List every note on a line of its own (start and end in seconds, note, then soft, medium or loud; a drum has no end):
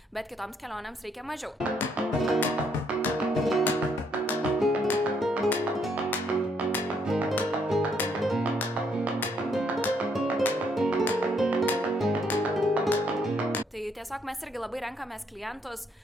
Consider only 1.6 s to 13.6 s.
1.65 1.80 F3 soft
1.65 1.80 A3 soft
1.65 1.81 A3 soft
1.65 1.80 C4 soft
1.65 1.81 C4 soft
1.65 1.80 F4 medium
1.65 1.81 F4 soft
1.81 muted nylon-string guitar stroke soft
1.81 cajon slap loud
1.81 clap medium
1.97 2.12 F3 soft
1.97 2.13 A3 soft
1.97 2.13 C4 soft
1.97 2.12 F4 medium
2.12 2.27 D#3 medium
2.12 2.14 D#3 medium
2.12 2.15 A#3 medium
2.12 2.28 A#3 medium
2.12 2.27 D#4 medium
2.12 2.16 D#4 medium
2.12 2.16 F#4 medium
2.12 2.26 F#4 medium
2.12 cajon bass loud
2.19 2.22 D#3 medium
2.19 2.22 A#3 medium
2.19 2.23 D#4 medium
2.19 2.23 F#4 medium
2.23 2.26 D#3 medium
2.23 2.27 A#3 medium
2.23 2.28 D#4 medium
2.23 2.28 F#4 medium
2.23 2.42 F#4 soft
2.28 2.43 D#3 medium
2.28 2.43 A#3 medium
2.28 2.43 A#3 soft
2.28 2.43 D#4 soft
2.28 2.43 D#4 medium
2.28 2.42 F#4 loud
2.43 2.73 D#3 soft
2.43 2.73 A#3 soft
2.43 2.73 D#4 soft
2.43 2.73 F#4 soft
2.43 2.74 F#4 soft
2.43 cajon slap loud
2.43 clap medium
2.59 cajon bass medium
2.59 clap soft
2.74 muted nylon-string guitar stroke soft
2.74 cajon bass loud
2.89 3.20 A#3 soft
2.89 3.20 D#4 soft
2.89 3.19 F#4 soft
3.05 3.20 D#3 medium
3.05 3.20 A#3 medium
3.05 3.19 D#4 medium
3.05 3.19 F#4 medium
3.05 cajon bass medium
3.05 cajon slap loud
3.05 clap medium
3.20 3.34 A#3 soft
3.20 3.35 A#3 soft
3.20 3.35 D#4 soft
3.20 3.36 D#4 soft
3.20 3.35 F#4 medium
3.20 3.35 F#4 soft
3.20 clap soft
3.35 3.37 D#3 medium
3.35 3.50 D#3 medium
3.35 3.37 A#3 medium
3.35 3.51 A#3 medium
3.35 3.38 D#4 medium
3.35 3.51 D#4 medium
3.35 3.39 F#4 medium
3.35 3.50 F#4 medium
3.35 cajon bass medium
3.41 3.44 D#3 medium
3.41 3.45 A#3 medium
3.41 3.45 D#4 medium
3.41 3.46 F#4 medium
3.45 3.49 D#3 medium
3.45 3.49 A#3 medium
3.45 3.49 D#4 medium
3.45 3.50 F#4 medium
3.50 3.65 D#3 medium
3.50 3.66 A#3 medium
3.50 3.66 A#3 soft
3.50 3.65 D#4 medium
3.50 3.66 D#4 soft
3.50 3.66 F#4 soft
3.50 3.64 F#4 medium
3.65 3.96 D#3 soft
3.65 3.97 A#3 soft
3.65 3.97 D#4 soft
3.65 3.96 F#4 medium
3.65 3.97 F#4 soft
3.65 cajon slap loud
3.65 clap medium
3.82 cajon bass medium
3.82 clap soft
3.97 muted nylon-string guitar stroke soft
3.97 cajon bass loud
3.97 cajon slap soft
4.12 4.44 A#3 soft
4.12 4.44 D#4 soft
4.12 4.43 F#4 soft
4.12 cajon slap medium
4.28 4.43 D#3 medium
4.28 4.43 A#3 soft
4.28 4.42 D#4 medium
4.28 4.42 F#4 medium
4.28 clap medium
4.43 4.59 A#3 soft
4.43 4.60 A#3 soft
4.43 4.58 D#4 soft
4.43 4.59 D#4 soft
4.43 4.58 F#4 soft
4.43 4.59 F#4 soft
4.43 cajon bass medium
4.43 clap soft
4.59 4.89 C#3 medium
4.59 5.06 C#3 medium
4.59 4.89 F3 medium
4.59 4.89 G#3 medium
4.59 4.90 C#4 medium
4.59 4.90 F4 medium
4.59 4.91 G#4 medium
4.76 5.06 G#3 soft
4.84 4.91 F#4 medium
4.90 5.05 F3 soft
4.90 5.05 G#3 soft
4.90 5.04 C#4 soft
4.90 5.03 F4 soft
4.90 5.21 G#4 medium
4.90 clap medium
5.04 5.81 F3 medium
5.04 5.20 G#3 soft
5.04 5.36 G#3 soft
5.04 5.20 C#4 soft
5.04 5.20 F4 soft
5.04 clap soft
5.20 5.43 A#4 medium
5.20 muted nylon-string guitar stroke soft
5.36 5.83 G#3 soft
5.36 5.82 C#4 soft
5.36 5.82 F4 soft
5.43 5.51 G#4 medium
5.51 5.81 G#2 soft
5.51 5.74 F4 medium
5.51 clap medium
5.67 clap soft
5.75 5.84 F4 medium
5.82 6.13 F#2 medium
5.82 7.05 F#2 medium
5.82 6.13 C#3 medium
5.82 6.12 F#3 medium
5.82 6.12 A#3 medium
5.82 6.13 C#4 medium
5.82 6.91 F#4 medium
5.82 6.14 F#4 medium
5.99 6.29 C#4 soft
6.13 6.28 F#3 soft
6.13 6.28 A#3 soft
6.13 6.28 C#4 soft
6.13 clap medium
6.28 7.05 F#3 medium
6.28 6.43 F#3 soft
6.28 6.43 A#3 soft
6.28 6.43 C#4 soft
6.28 6.60 C#4 soft
6.28 6.43 F#4 soft
6.28 clap soft
6.44 muted nylon-string guitar stroke soft
6.59 7.05 F#3 soft
6.59 7.06 A#3 soft
6.59 7.05 C#4 soft
6.59 7.06 C#4 soft
6.59 7.05 F#4 soft
6.59 clap soft
6.75 7.05 C#3 medium
6.75 7.05 A#3 soft
6.75 clap medium
6.93 7.06 F#4 soft
7.05 7.21 G#2 medium
7.05 7.98 G#2 medium
7.05 7.21 D#3 medium
7.05 7.52 D#3 soft
7.05 7.21 G#3 medium
7.05 7.21 C4 medium
7.05 8.29 C4 soft
7.05 7.20 D#4 medium
7.05 7.20 G#4 medium
7.09 7.23 D#4 soft
7.09 7.31 A#4 medium
7.21 7.36 G#3 soft
7.21 7.36 C4 soft
7.21 7.37 D#4 soft
7.21 7.53 D#4 soft
7.21 7.36 G#4 soft
7.31 7.38 C5 loud
7.37 7.70 A#4 medium
7.37 muted nylon-string guitar stroke soft
7.37 clap medium
7.52 8.30 D#3 medium
7.52 7.68 G#3 soft
7.52 7.68 C4 soft
7.52 7.68 D#4 soft
7.52 8.29 D#4 soft
7.52 7.67 G#4 soft
7.68 7.83 G#2 medium
7.68 7.83 D#3 medium
7.68 7.84 G#3 medium
7.68 7.84 C4 medium
7.68 7.83 D#4 medium
7.68 7.82 G#4 medium
7.68 7.92 G#4 medium
7.83 7.98 G#3 soft
7.83 7.98 C4 soft
7.83 7.98 D#4 soft
7.83 7.98 G#4 soft
7.92 7.99 A#4 medium
7.99 8.15 G2 medium
7.99 8.21 C5 medium
7.99 muted nylon-string guitar stroke soft
7.99 clap medium
8.14 8.30 G#2 medium
8.14 8.29 G#3 soft
8.14 8.30 C4 soft
8.14 8.30 D#4 soft
8.14 8.29 G#4 soft
8.22 8.30 C5 medium
8.29 8.45 A#2 medium
8.29 9.22 A#2 medium
8.29 8.45 F3 medium
8.29 8.45 A#3 medium
8.29 8.45 C#4 medium
8.29 8.44 F4 medium
8.29 9.53 A#4 medium
8.45 8.60 A#3 soft
8.45 8.60 C#4 soft
8.45 9.56 C#4 soft
8.45 8.60 F4 soft
8.60 muted nylon-string guitar stroke soft
8.60 clap medium
8.76 9.52 F3 medium
8.76 8.91 A#3 soft
8.76 8.92 C#4 soft
8.76 8.91 F4 soft
8.76 clap soft
8.91 9.07 A#2 medium
8.91 9.07 F3 medium
8.91 9.07 A#3 medium
8.91 9.07 C#4 medium
8.91 9.06 F4 medium
9.07 9.22 A#3 soft
9.07 9.22 C#4 soft
9.07 9.22 F4 soft
9.23 9.39 A#2 medium
9.23 muted nylon-string guitar stroke soft
9.23 clap medium
9.38 9.55 C3 medium
9.38 9.54 A#3 soft
9.38 9.54 C#4 soft
9.38 9.53 F4 soft
9.53 9.68 C#3 medium
9.53 10.76 C#3 medium
9.53 9.69 F3 medium
9.53 9.69 G#3 medium
9.53 9.69 C#4 medium
9.53 9.68 F4 medium
9.53 9.77 C5 loud
9.69 9.84 G#3 soft
9.69 9.84 C#4 soft
9.69 9.84 F4 soft
9.77 9.85 A#4 medium
9.84 10.15 C5 medium
9.84 muted nylon-string guitar stroke soft
9.84 clap medium
10.00 10.47 G#3 medium
10.00 10.15 G#3 soft
10.00 10.15 C#4 soft
10.00 10.15 F4 soft
10.00 clap soft
10.14 10.30 C#3 medium
10.14 10.30 F3 medium
10.14 10.31 G#3 medium
10.14 10.31 C#4 medium
10.14 10.30 F4 medium
10.14 10.39 C#5 loud
10.31 10.45 G#3 soft
10.31 10.45 C#4 soft
10.31 10.46 F4 soft
10.31 10.77 F4 soft
10.39 10.76 C5 medium
10.46 10.62 D#3 medium
10.46 muted nylon-string guitar stroke soft
10.46 clap medium
10.61 10.78 F3 medium
10.61 10.77 G#3 soft
10.61 10.77 C#4 soft
10.61 10.77 F4 soft
10.76 10.92 F#2 medium
10.76 10.92 C#3 medium
10.76 10.92 F#3 medium
10.76 11.85 F#3 medium
10.76 10.92 A#3 medium
10.76 10.91 C#4 medium
10.76 10.91 F#4 medium
10.76 11.07 A#4 loud
10.92 11.07 F#3 soft
10.92 11.07 A#3 soft
10.92 11.07 C#4 soft
10.92 12.00 C#4 soft
10.92 11.07 F#4 soft
11.00 11.39 A4 medium
11.07 11.38 A#4 medium
11.07 muted nylon-string guitar stroke soft
11.07 clap medium
11.22 11.37 F#3 soft
11.22 11.69 A#3 medium
11.22 11.37 A#3 soft
11.22 11.37 C#4 soft
11.22 11.38 F#4 soft
11.37 11.53 F#2 medium
11.37 11.53 C#3 medium
11.37 11.54 F#3 medium
11.37 11.53 A#3 medium
11.37 11.52 C#4 medium
11.37 11.52 F#4 medium
11.37 11.62 C5 medium
11.53 11.67 F#3 soft
11.53 11.68 A#3 soft
11.53 11.68 C#4 soft
11.53 11.68 F#4 soft
11.62 12.00 A#4 medium
11.69 11.85 F3 soft
11.69 muted nylon-string guitar stroke soft
11.69 clap medium
11.84 12.00 F#3 soft
11.84 12.01 F#3 medium
11.84 12.00 A#3 soft
11.84 12.00 C#4 soft
11.84 12.00 F#4 soft
11.84 clap soft
11.99 12.15 G#2 medium
11.99 13.23 G#2 medium
11.99 12.15 D#3 medium
11.99 12.46 D#3 soft
11.99 12.15 G#3 medium
11.99 12.14 C4 medium
11.99 12.16 C4 soft
11.99 12.14 D#4 medium
11.99 12.30 G#4 medium
11.99 12.13 G#4 medium
12.03 12.22 D#4 soft
12.14 12.29 G#3 soft
12.14 12.30 C4 soft
12.14 12.93 C4 soft
12.14 12.31 D#4 soft
12.14 12.30 G#4 soft
12.23 12.54 G4 loud
12.30 12.61 G#3 soft
12.30 12.61 C4 soft
12.30 12.61 D#4 soft
12.30 12.61 G#4 medium
12.30 12.62 G#4 soft
12.30 clap medium
12.47 12.92 D#3 medium
12.56 12.94 G4 medium
12.62 12.85 G#4 medium
12.62 muted nylon-string guitar stroke soft
12.77 13.09 G#3 soft
12.77 13.08 C4 soft
12.77 13.07 D#4 soft
12.77 13.07 G#4 soft
12.87 13.24 G#4 medium
12.92 13.23 D#3 medium
12.92 13.09 C4 soft
12.92 clap medium
13.08 13.24 G#3 soft
13.08 13.24 C4 soft
13.08 13.23 C4 soft
13.08 13.24 D#4 soft
13.08 13.23 G#4 soft
13.17 13.24 G4 medium
13.23 13.39 A#2 medium
13.23 13.64 A#2 medium
13.23 13.39 F3 medium
13.23 13.39 A#3 medium
13.23 13.39 C#4 medium
13.23 13.64 F4 loud
13.23 13.37 F4 medium
13.39 13.54 A#3 soft
13.39 13.55 C#4 soft
13.39 13.56 D#4 medium
13.39 13.54 F4 soft
13.54 13.64 A2 medium
13.54 13.64 F3 soft
13.54 13.64 A#3 soft
13.54 13.64 C#4 soft
13.54 13.64 C#4 medium
13.54 13.64 F4 soft
13.54 clap medium